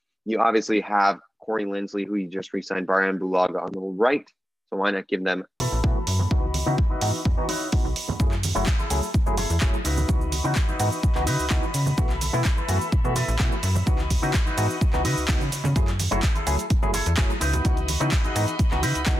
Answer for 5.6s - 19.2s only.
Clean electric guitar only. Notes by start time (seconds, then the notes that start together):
5.60 E4 A4 B4
5.95 muted clean electric guitar stroke
6.07 muted clean electric guitar stroke
6.19 muted clean electric guitar stroke
6.66 D#4 E4 F#4 B4
6.90 D#4 E4 F#4 B4
7.48 D#4 E4 F#4 C#5
7.84 muted clean electric guitar stroke
7.95 muted clean electric guitar stroke
8.08 muted clean electric guitar stroke
8.55 E4 G#4 A4
8.79 E4 G#4 A4
9.37 E4 G#4 A4
9.73 muted clean electric guitar stroke
9.84 D#4 E4 F#4 B4
10.44 D#4 E4 F#4 C#5
10.68 D#4 E4 F#4 B4
11.26 D#4 E4 F#4 B4
11.62 muted clean electric guitar stroke
11.73 muted clean electric guitar stroke
11.86 muted clean electric guitar stroke
12.33 E4 A4 B4
12.57 E4 A4 B4
13.15 E4 A4 B4
13.51 muted clean electric guitar stroke
13.63 muted clean electric guitar stroke
13.75 muted clean electric guitar stroke
14.22 D#4 E4 F#4 B4
14.46 D#4 E4 F#4 B4
15.04 D#4 E4 F#4 B4
15.40 muted clean electric guitar stroke
15.52 muted clean electric guitar stroke
15.64 muted clean electric guitar stroke
16.11 E4 G#4 A4
16.35 E4 G#4 A4
16.93 E4 G#4 A4
17.29 muted clean electric guitar stroke
17.40 D#4 E4 F#4 B4
18.00 D#4 E4 F#4 B4
18.24 D#4 E4 F#4 G#4
18.82 D#4 E4 F#4 B4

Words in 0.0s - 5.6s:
You obviously have Corey Linsley, who you just re-signed Bryan Bulaga on the right. So why not give them